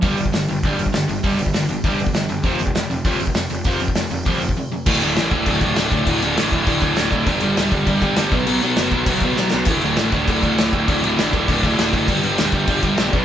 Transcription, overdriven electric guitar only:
X:1
M:4/4
L:1/8
Q:1/4=199
K:G
V:1 name="Overdriven electric guitar" clef=bass
[G,,D,G,] [G,,D,] [G,,D,] [G,,D,] [G,,D,G,] [G,,D,] [G,,D,] [G,,D,] | [G,,D,G,] [G,,D,] [G,,D,] [G,,D,] [G,,D,G,] [G,,D,] [G,,D,] [G,,D,] | [=F,,C,=F,] [F,,C,] [F,,C,] [F,,C,] [F,,C,F,] [F,,C,] [F,,C,] [F,,C,] | [=F,,C,=F,] [F,,C,] [F,,C,] [F,,C,] [F,,C,F,] [F,,C,] [F,,C,] [F,,C,] |
[D,,A,,D,] [D,,A,,D,] [D,,A,,D,] [D,,A,,D,] [D,,A,,D,] [D,,A,,D,] [D,,A,,D,] [D,,A,,D,] | [D,,A,,D,] [D,,A,,D,] [D,,A,,D,] [D,,A,,D,] [D,,A,,D,] [D,,A,,D,] [D,,A,,D,] [D,,A,,D,] | [G,,D,G,] [G,,D,G,] [G,,D,G,] [G,,D,G,] [G,,D,G,] [G,,D,G,] [G,,D,G,] [B,,F,B,] | [B,,F,B,] [B,,F,B,] [B,,F,B,] [B,,F,B,] [B,,F,B,] [B,,F,B,] [B,,F,B,] [B,,F,B,] |
[D,,A,,D,] [D,,A,,D,] [D,,A,,D,] [D,,A,,D,] [D,,A,,D,] [D,,A,,D,] [D,,A,,D,] [D,,A,,D,] | [D,,A,,D,] [D,,A,,D,] [D,,A,,D,] [D,,A,,D,] [D,,A,,D,] [D,,A,,D,] [D,,A,,D,] [D,,A,,D,] | [G,,D,G,] [G,,D,G,] [G,,D,G,] [G,,D,G,] [G,,D,G,] [G,,D,G,] [G,,D,G,] [B,,F,B,] |]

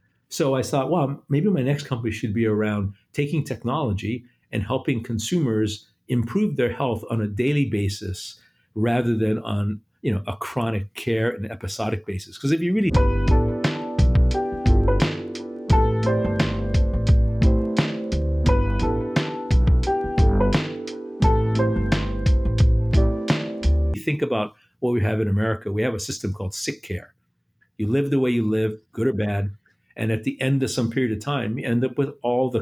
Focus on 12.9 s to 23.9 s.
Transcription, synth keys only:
X:1
M:4/4
L:1/8
Q:"Swing 16ths" 1/4=87
K:Am
V:1 name="Synth keys"
[B,DEGB] [B,DEGd]4 [B,DEFGA]3 | [A,CEGB] [A,CEGd]4 [A,CEGc]3 | [B,DEGB] [B,DEGB]4 [B,DEGA]3 | [A,CEGB] [A,CEGc]4 [A,CEGd]3 |]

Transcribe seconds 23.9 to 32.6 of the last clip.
think about what we have in America. We have a system called sick care. You live the way you live, good or bad. And at the end of some period of time, you end up with all the